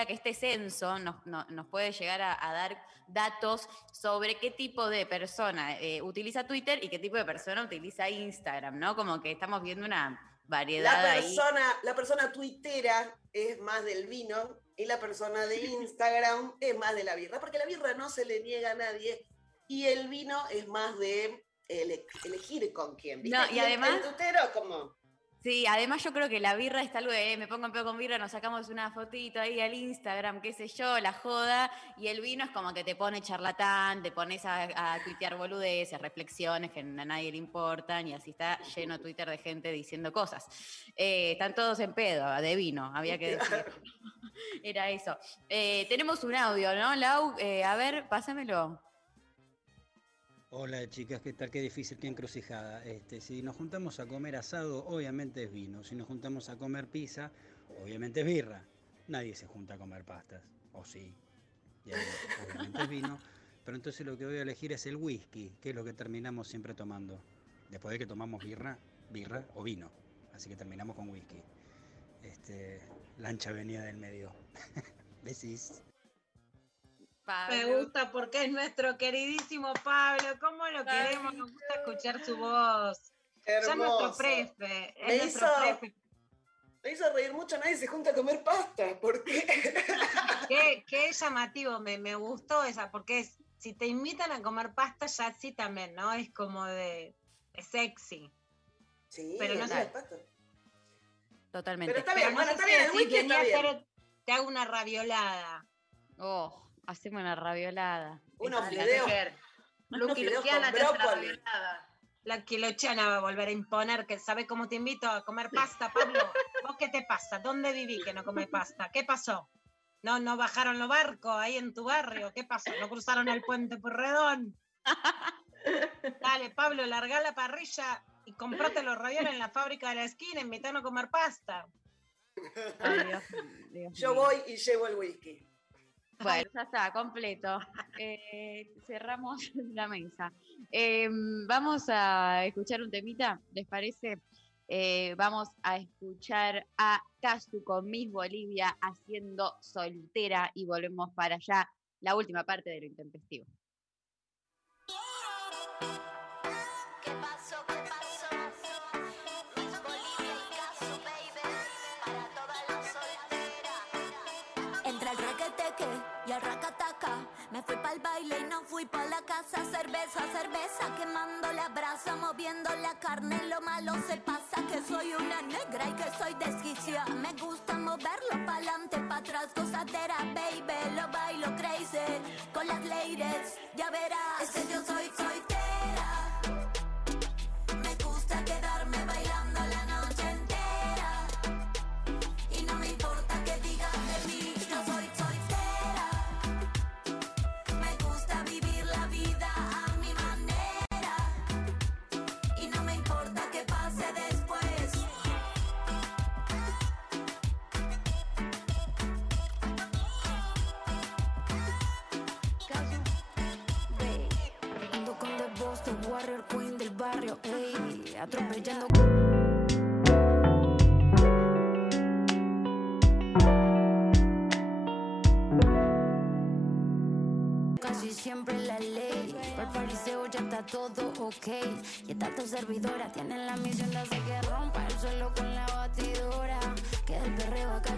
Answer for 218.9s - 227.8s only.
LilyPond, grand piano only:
\new Staff \with { instrumentName = "Grand piano" } { \time 6/8 \key d \major \tempo 4. = 54 <a, g c' b'>4. <d c' fis' b' e''>4. | <g fis' a' b' cis''>2. | <fis e' ais' d'' a''>2. | <d b fis' e''>2. | }